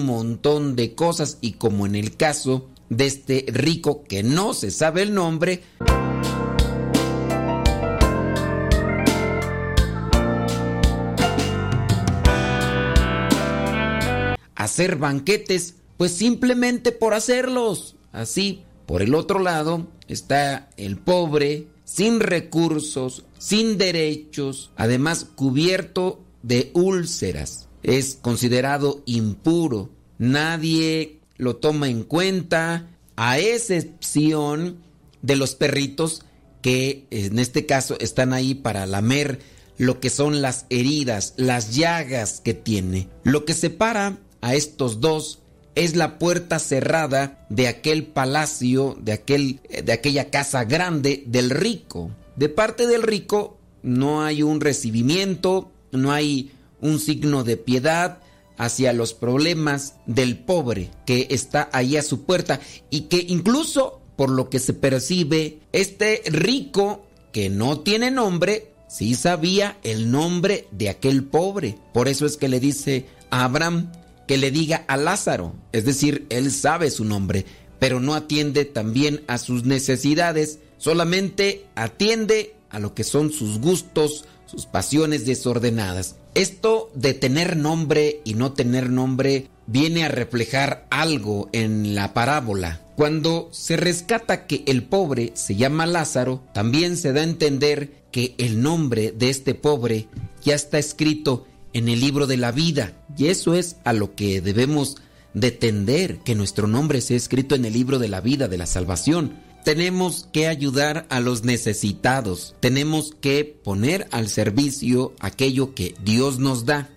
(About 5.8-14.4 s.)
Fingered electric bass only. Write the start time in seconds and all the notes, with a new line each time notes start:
5.88 C2
7.66 G1
8.00 F1
9.78 A1
10.13 A#1
11.19 G1
11.91 B1
12.25 C2
12.96 B1
13.31 D2
14.02 G1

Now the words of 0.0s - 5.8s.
montón de cosas y como en el caso de este rico que no se sabe el nombre,